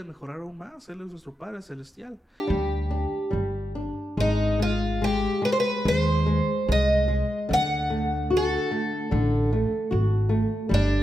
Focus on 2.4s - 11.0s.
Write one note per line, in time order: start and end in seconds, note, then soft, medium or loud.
2.40 3.71 G4 medium
2.47 3.04 D2 loud
2.47 2.89 G3 medium
2.91 3.32 D4 soft
3.31 3.88 G1 medium
3.31 3.73 G3 soft
3.75 4.16 D4 soft
4.17 5.26 G#1 medium
4.17 4.58 G#3 medium
4.17 4.62 D#4 medium
4.59 5.00 G#3 soft
4.59 5.04 F4 medium
5.02 5.41 G#3 medium
5.02 5.45 G4 medium
5.42 5.83 G#3 medium
5.42 5.51 B4 medium
5.52 5.58 C5 medium
5.60 5.87 B4 medium
5.85 6.39 D#2 loud
5.85 6.25 G#3 medium
5.85 6.71 C5 loud
6.26 6.66 G#3 medium
6.68 7.21 C2 medium
6.68 7.07 G#3 medium
6.68 7.53 D#5 medium
7.08 7.47 G#3 medium
7.49 8.55 D2 medium
7.49 9.10 D3 medium
7.53 8.35 F#5 loud
7.90 8.29 A3 medium
8.30 8.70 F#4 medium
8.37 10.29 A4 medium
8.71 9.10 A3 medium
9.11 9.63 A1 loud
9.11 9.50 D3 medium
9.53 9.90 A3 medium
9.91 10.43 G#1 medium
9.91 10.29 F#4 medium
10.29 10.68 A3 medium
10.69 11.02 G1 medium
10.69 11.02 G3 medium
10.74 11.02 D4 medium